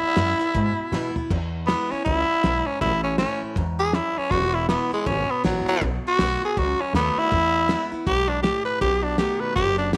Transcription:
0.00 0.51 E2 medium
0.00 1.11 E4 loud
0.00 muted upright bass stroke medium
0.16 0.39 F#2 medium
0.16 0.39 E3 medium
0.16 0.39 G#3 medium
0.16 0.39 B3 medium
0.16 0.38 E4 loud
0.16 snare loud
0.16 closed hi-hat medium
0.39 0.55 B3 medium
0.39 0.54 E4 medium
0.39 closed hi-hat medium
0.54 0.77 G#2 medium
0.54 1.27 B2 medium
0.54 kick loud
0.54 closed hi-hat medium
0.78 muted upright bass stroke medium
0.92 1.15 B2 medium
0.92 1.15 E3 medium
0.92 1.15 G#3 medium
0.92 1.15 B3 medium
0.92 1.15 E4 loud
0.92 snare medium
1.16 1.31 B3 soft
1.16 1.30 E4 medium
1.16 floor tom medium
1.30 1.73 E2 medium
1.30 2.03 E2 loud
1.30 kick loud
1.30 crash medium
1.67 1.90 E3 medium
1.67 1.91 G#3 medium
1.67 1.93 B3 medium
1.67 1.91 B3 medium
1.67 1.90 E4 medium
1.67 snare loud
1.67 open hi-hat medium
1.91 2.06 B3 soft
1.91 2.04 C#4 medium
1.91 2.05 E4 medium
1.91 muted upright bass stroke medium
2.05 2.26 C#2 medium
2.05 2.42 F#2 medium
2.05 2.68 E4 loud
2.05 kick loud
2.05 open hi-hat medium
2.29 muted upright bass stroke medium
2.44 2.63 B1 medium
2.44 2.80 G#2 medium
2.44 snare loud
2.44 open hi-hat soft
2.67 2.81 C#4 medium
2.81 3.24 A1 loud
2.81 3.54 A2 loud
2.81 3.03 E4 loud
2.81 kick loud
2.81 open hi-hat medium
3.03 3.17 C#4 medium
3.18 3.55 E3 medium
3.18 3.55 A3 medium
3.18 3.41 C#4 loud
3.18 3.56 C#4 loud
3.18 3.56 E4 loud
3.18 snare loud
3.18 open hi-hat soft
3.42 muted upright bass stroke medium
3.56 3.99 E2 medium
3.56 3.93 G#2 medium
3.56 kick loud
3.56 open hi-hat soft
3.79 3.96 G#4 loud
3.93 4.31 F#2 medium
3.93 4.20 E4 medium
3.93 snare loud
3.93 open hi-hat medium
4.17 4.33 C#4 medium
4.17 muted upright bass stroke medium
4.30 4.74 E1 loud
4.30 5.04 E2 medium
4.30 4.56 F#4 loud
4.30 kick loud
4.30 open hi-hat soft
4.54 4.68 E4 medium
4.69 4.91 E3 medium
4.69 4.92 G#3 medium
4.69 4.92 B3 medium
4.69 4.90 E4 loud
4.69 snare loud
4.69 open hi-hat medium
4.91 5.08 G#3 medium
4.91 5.07 B3 soft
4.91 5.06 E4 medium
4.91 muted upright bass stroke medium
5.06 5.26 G#1 medium
5.06 5.79 B2 medium
5.06 5.32 C#4 medium
5.06 kick loud
5.06 open hi-hat medium
5.31 5.44 B3 medium
5.44 5.64 A1 medium
5.44 5.66 E3 medium
5.44 5.67 F#3 medium
5.44 5.67 G#3 medium
5.44 5.67 B3 medium
5.44 5.66 E4 medium
5.44 snare loud
5.44 open hi-hat medium
5.66 5.82 F#3 loud
5.66 5.83 B3 medium
5.66 5.82 E4 medium
5.66 muted upright bass stroke medium
5.81 5.98 B1 medium
5.81 6.54 B2 medium
5.81 kick loud
5.81 open hi-hat medium
6.05 6.43 F#4 loud
6.05 muted upright bass stroke medium
6.19 6.39 B1 medium
6.19 6.42 D#3 medium
6.19 6.42 A3 medium
6.19 6.43 B3 medium
6.19 6.41 F#4 loud
6.19 snare loud
6.19 open hi-hat soft
6.42 6.57 B3 soft
6.42 6.56 F#4 medium
6.42 6.60 G#4 medium
6.57 6.77 C#2 medium
6.57 7.29 F#2 medium
6.57 6.82 F#4 loud
6.57 kick loud
6.57 open hi-hat soft
6.81 6.95 C#4 medium
6.93 7.13 D#2 medium
6.93 7.31 D#3 medium
6.93 7.31 A3 loud
6.93 7.20 B3 loud
6.93 7.32 B3 medium
6.93 snare loud
6.93 open hi-hat medium
6.97 7.32 F#4 loud
7.16 7.91 E4 loud
7.16 muted upright bass stroke medium
7.31 8.04 E2 medium
7.31 7.74 E2 loud
7.31 kick loud
7.31 open hi-hat medium
7.69 7.91 E3 medium
7.69 7.92 G#3 medium
7.69 7.92 B3 medium
7.69 7.90 E4 loud
7.69 snare loud
7.69 open hi-hat soft
7.92 8.07 B3 medium
7.92 8.06 E4 medium
7.92 muted upright bass stroke medium
8.07 8.49 B1 medium
8.07 8.43 G#2 medium
8.07 8.30 G4 loud
8.07 kick loud
8.07 open hi-hat medium
8.28 8.42 D4 medium
8.43 8.80 A2 medium
8.43 8.64 G4 medium
8.43 snare loud
8.43 open hi-hat medium
8.65 8.80 B4 medium
8.65 muted upright bass stroke medium
8.81 9.24 B1 loud
8.81 9.54 B2 medium
8.81 9.05 G4 loud
8.81 kick loud
8.81 open hi-hat medium
9.03 9.18 D4 medium
9.18 9.55 D#3 medium
9.18 9.55 A3 loud
9.18 9.56 B3 medium
9.18 9.56 F#4 medium
9.18 9.42 G4 medium
9.18 snare loud
9.18 open hi-hat soft
9.40 9.55 B4 medium
9.40 muted upright bass stroke medium
9.56 9.97 F#1 medium
9.56 9.97 F#2 medium
9.56 9.78 G4 loud
9.56 kick loud
9.56 open hi-hat soft
9.78 9.93 D4 medium
9.93 9.97 D#3 medium
9.93 9.97 A3 medium
9.93 9.97 G4 medium
9.93 snare loud
9.93 open hi-hat soft

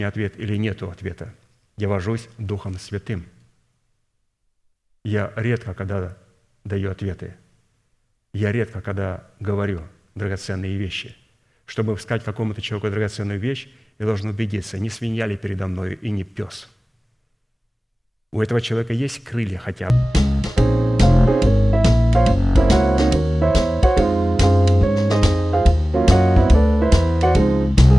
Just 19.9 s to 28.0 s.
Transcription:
19.90 20.55 D#5 medium
20.02 muted upright bass stroke soft
20.14 20.42 C#2 medium
20.14 kick soft
20.14 snare medium
20.14 hi-hat pedal medium
20.14 ride medium
20.44 muted upright bass stroke soft
20.44 snare soft
20.44 ride soft
20.56 20.99 A#1 medium
20.56 21.22 C4 medium
20.56 21.23 C#4 medium
20.56 21.23 D#4 medium
20.56 21.23 G#4 medium
20.56 kick soft
20.56 ride medium
20.99 21.26 F1 loud
20.99 21.41 C5 medium
20.99 21.41 F5 medium
20.99 kick soft
20.99 snare medium
20.99 hi-hat pedal medium
20.99 ride medium
21.04 21.42 F4 medium
21.04 21.42 C#5 medium
21.27 21.41 C4 medium
21.27 21.41 C#4 medium
21.27 21.41 D#4 medium
21.27 21.41 G#4 medium
21.27 muted upright bass stroke soft
21.42 21.83 G#1 medium
21.42 21.72 G#4 soft
21.42 kick soft
21.42 ride medium
21.46 21.72 C#4 soft
21.46 21.72 A#4 soft
21.46 21.72 C#5 medium
21.73 22.12 E4 medium
21.73 22.12 E5 medium
21.84 22.26 A#1 loud
21.84 kick soft
21.84 snare medium
21.84 hi-hat pedal medium
21.84 ride medium
22.13 22.28 F4 medium
22.13 22.28 C5 medium
22.13 22.28 C#5 medium
22.13 22.28 F5 medium
22.13 ride soft
22.26 22.68 F#1 medium
22.26 kick soft
22.26 ride medium
22.55 22.96 A#3 medium
22.55 22.96 C4 medium
22.55 22.96 C#4 medium
22.55 22.96 E4 medium
22.55 kick medium
22.55 ride soft
22.69 23.11 C#2 medium
22.69 23.10 F#4 medium
22.69 23.10 C5 medium
22.69 23.11 C#5 medium
22.69 23.10 F#5 medium
22.69 kick soft
22.69 snare medium
22.69 hi-hat pedal medium
22.69 ride medium
22.98 23.11 A#3 medium
22.98 23.11 C4 medium
22.98 23.11 C#4 medium
22.98 23.11 D#4 medium
22.98 snare medium
22.98 ride soft
23.11 23.53 D#2 medium
23.11 23.41 C#4 soft
23.11 23.41 F#4 soft
23.11 23.41 A#4 soft
23.11 23.40 C#5 medium
23.11 kick soft
23.11 ride medium
23.41 23.81 E4 medium
23.41 23.81 C5 medium
23.41 23.81 C#5 medium
23.41 23.81 E5 medium
23.54 23.81 E2 medium
23.54 kick soft
23.54 snare medium
23.54 hi-hat pedal medium
23.54 ride medium
23.83 23.97 F#4 medium
23.83 23.97 C5 medium
23.83 23.97 C#5 medium
23.83 23.97 F#5 medium
23.83 muted upright bass stroke soft
23.83 kick medium
23.83 ride soft
23.97 24.38 F2 medium
23.97 25.16 G#3 medium
23.97 25.16 C4 medium
23.97 25.11 D#4 medium
23.97 24.42 F4 medium
23.97 kick soft
23.97 ride medium
24.39 24.80 F#2 medium
24.39 24.80 C5 medium
24.39 kick soft
24.39 snare medium
24.39 hi-hat pedal medium
24.39 ride medium
24.43 24.81 F4 medium
24.43 24.81 G#4 medium
24.43 24.81 F5 medium
24.67 ride medium
24.81 25.22 G#2 medium
24.81 25.10 C#4 medium
24.81 25.10 C#5 medium
24.81 kick soft
24.95 snare soft
25.09 25.51 D#4 medium
25.09 25.51 G#4 medium
25.09 25.50 C5 medium
25.09 25.50 D#5 medium
25.09 snare medium
25.22 25.64 F2 medium
25.22 kick soft
25.22 snare medium
25.22 hi-hat pedal medium
25.22 ride medium
25.53 25.67 F4 medium
25.53 25.67 G#4 medium
25.53 25.66 C5 medium
25.53 25.66 F5 medium
25.65 26.07 D#2 medium
25.65 kick soft
25.65 ride medium
25.94 26.34 F#3 medium
25.94 26.34 A#3 medium
25.94 26.34 C#4 medium
25.94 26.34 F4 medium
26.08 26.49 F#2 loud
26.08 26.49 F#4 medium
26.08 26.49 D#5 medium
26.08 26.50 F#5 loud
26.08 kick soft
26.08 snare medium
26.08 hi-hat pedal medium
26.08 ride medium
26.12 26.50 C#5 medium
26.36 26.49 F#3 medium
26.36 26.49 B3 medium
26.36 26.49 C4 medium
26.36 26.50 E4 medium
26.36 kick medium
26.50 26.92 D2 medium
26.50 kick soft
26.50 ride medium
26.54 26.81 D4 medium
26.54 26.81 A4 medium
26.54 26.80 B4 medium
26.54 26.80 D5 medium
26.81 27.20 E4 medium
26.81 27.20 B4 medium
26.81 27.20 C5 medium
26.81 27.20 E5 medium
26.92 27.34 E2 medium
26.92 kick soft
26.92 snare medium
26.92 hi-hat pedal medium
26.92 ride medium
27.21 27.31 F#4 medium
27.21 27.31 C5 medium
27.21 27.31 D5 medium
27.21 27.31 F#5 loud
27.21 ride soft
27.35 27.76 C#2 medium
27.35 27.61 F3 medium
27.35 27.62 G#3 medium
27.35 27.62 C4 medium
27.35 27.62 D#4 medium
27.35 kick soft
27.35 ride medium
27.77 27.99 C2 loud
27.77 kick soft
27.77 snare medium
27.77 hi-hat pedal medium
27.77 ride medium
27.91 27.99 G#4 medium

